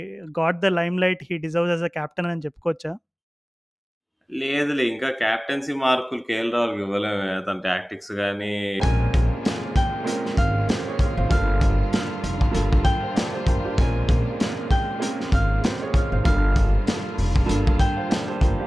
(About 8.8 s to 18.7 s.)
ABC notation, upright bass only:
X:1
M:4/4
L:1/16
Q:"Swing 16ths" 1/4=97
K:Gm
V:1 name="Upright bass" clef=bass
B,,,2 B,,, z6 z _A,,,2 z3 A,,, | G,,,4 z2 F,,,2 G,,,2 z4 G,,, z | B,,,2 B,,, z6 z _A,,,2 z3 A,,, | G,,,4 z2 F,,,2 G,,,2 z4 G,,, z |]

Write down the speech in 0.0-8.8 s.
got the limelight. He deserves as a captain అని చెప్పుకోవచ్చా? లేదులే. ఇంకా కెప్టెన్సీ మార్కులు కేఎల్ రాహుల్‌కి ఇవ్వలేమే. తన టాక్టిక్స్ కానీ